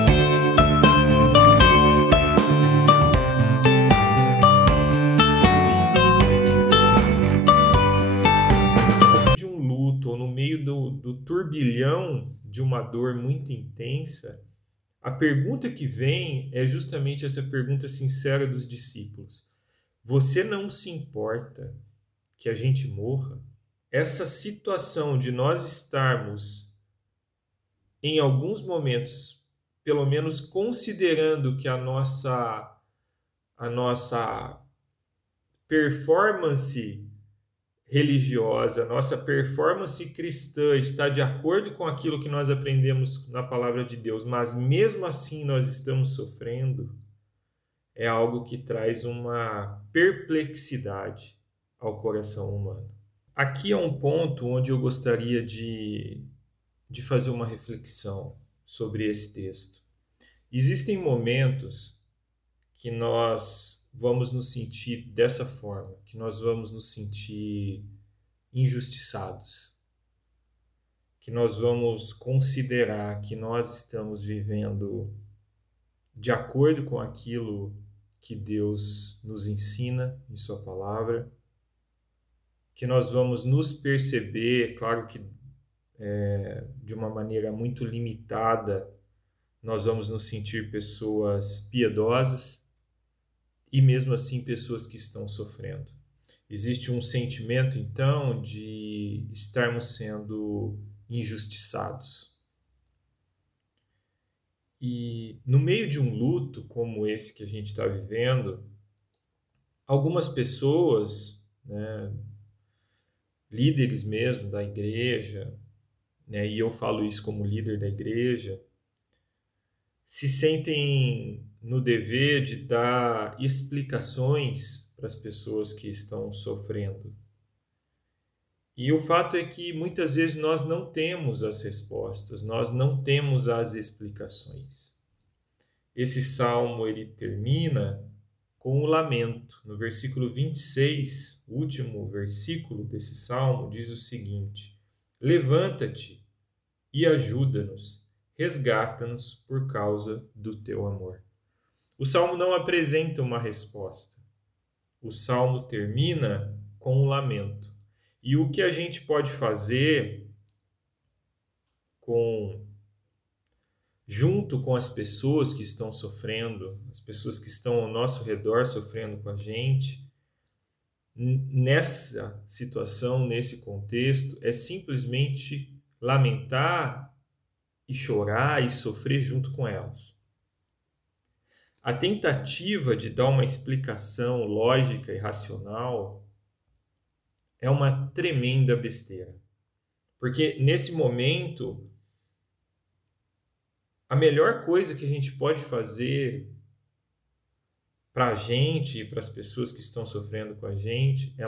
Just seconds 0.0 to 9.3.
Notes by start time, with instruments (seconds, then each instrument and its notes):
Already playing: clean electric guitar A3
0.07 fingered electric bass D2, clean electric guitar D3 F#4 C5, kick, closed hi-hat
0.19 fingered electric bass D3
0.33 closed hi-hat
0.58 fingered electric bass D2, clean electric guitar A3 C5 E5, kick, closed hi-hat
0.83 clean electric guitar C5, snare, closed hi-hat
0.97 fingered electric bass D2
1.10 clean electric guitar A2, closed hi-hat
1.23 fingered electric bass C2
1.35 fingered electric bass A1, clean electric guitar D5, closed hi-hat
1.60 fingered electric bass F#2, clean electric guitar D3 F#4 C5, kick, closed hi-hat
1.74 fingered electric bass D2
1.87 closed hi-hat
2.11 fingered electric bass D2, clean electric guitar A3 C5 E5, kick, closed hi-hat
2.37 clean electric guitar C5, snare, closed hi-hat
2.50 fingered electric bass D3
2.63 clean electric guitar A2, closed hi-hat
2.88 clean electric guitar D5, snare
3.01 floor tom
3.13 fingered electric bass C3, clean electric guitar C3 C5, kick, closed hi-hat
3.39 fingered electric bass A2, closed hi-hat
3.65 fingered electric bass C3, clean electric guitar G3 A4, closed hi-hat
3.91 fingered electric bass G2, clean electric guitar A2 G4, kick, snare, closed hi-hat
4.16 clean electric guitar B2, fingered electric bass C3, closed hi-hat
4.42 fingered electric bass G2, clean electric guitar C3 D5, closed hi-hat
4.67 fingered electric bass D2, clean electric guitar D3 C5, kick, closed hi-hat
4.93 fingered electric bass D3, closed hi-hat
5.18 fingered electric bass D2, clean electric guitar A3 A4, closed hi-hat
5.43 fingered electric bass F#2, clean electric guitar D3 F#4, kick, snare, closed hi-hat
5.69 fingered electric bass F#2, clean electric guitar E3, closed hi-hat
5.95 fingered electric bass A1, clean electric guitar F#3 C5, closed hi-hat
6.20 fingered electric bass G1, clean electric guitar G2 G3 B3 F#4 B4, kick, closed hi-hat
6.46 fingered electric bass F#1, closed hi-hat
6.70 fingered electric bass G1, clean electric guitar G3 A4, closed hi-hat
6.97 fingered electric bass D2, clean electric guitar F#4, kick, snare, closed hi-hat
7.22 fingered electric bass G1, clean electric guitar D3, closed hi-hat
7.48 fingered electric bass D2, clean electric guitar B3 D5, closed hi-hat
7.73 fingered electric bass G1, clean electric guitar G2 B4, kick, closed hi-hat
7.98 fingered electric bass G2, closed hi-hat
8.24 fingered electric bass G1, clean electric guitar G3 A4, closed hi-hat
8.50 fingered electric bass B1, clean electric guitar G2 G4, kick, snare
8.75 fingered electric bass B1, clean electric guitar A2, snare
8.89 snare
9.01 fingered electric bass G2, clean electric guitar B2 D5, snare
9.14 snare
9.26 fingered electric bass C2, clean electric guitar C3 C5, kick, closed hi-hat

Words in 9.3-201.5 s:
de um luto ou no meio do, do turbilhão de uma dor muito intensa, a pergunta que vem é justamente essa pergunta sincera dos discípulos você não se importa que a gente morra? Essa situação de nós estarmos, em alguns momentos, pelo menos considerando que a nossa, a nossa performance religiosa, nossa performance cristã está de acordo com aquilo que nós aprendemos na palavra de Deus, mas mesmo assim nós estamos sofrendo é algo que traz uma perplexidade ao coração humano. Aqui é um ponto onde eu gostaria de, de fazer uma reflexão sobre esse texto. Existem momentos que nós vamos nos sentir dessa forma, que nós vamos nos sentir injustiçados, que nós vamos considerar que nós estamos vivendo de acordo com aquilo que Deus nos ensina em Sua palavra, que nós vamos nos perceber, claro que é, de uma maneira muito limitada, nós vamos nos sentir pessoas piedosas e mesmo assim pessoas que estão sofrendo. Existe um sentimento então de estarmos sendo injustiçados e no meio de um luto como esse que a gente está vivendo, algumas pessoas, né, líderes mesmo da igreja, né, e eu falo isso como líder da igreja, se sentem no dever de dar explicações para as pessoas que estão sofrendo e o fato é que muitas vezes nós não temos as respostas, nós não temos as explicações. Esse salmo ele termina com o lamento. No versículo 26, último versículo desse salmo, diz o seguinte: Levanta-te e ajuda-nos, resgata-nos por causa do teu amor. O salmo não apresenta uma resposta. O salmo termina com o lamento. E o que a gente pode fazer com junto com as pessoas que estão sofrendo, as pessoas que estão ao nosso redor sofrendo com a gente, nessa situação, nesse contexto, é simplesmente lamentar e chorar e sofrer junto com elas. A tentativa de dar uma explicação lógica e racional é uma tremenda besteira. Porque nesse momento, a melhor coisa que a gente pode fazer para a gente e para as pessoas que estão sofrendo com a gente é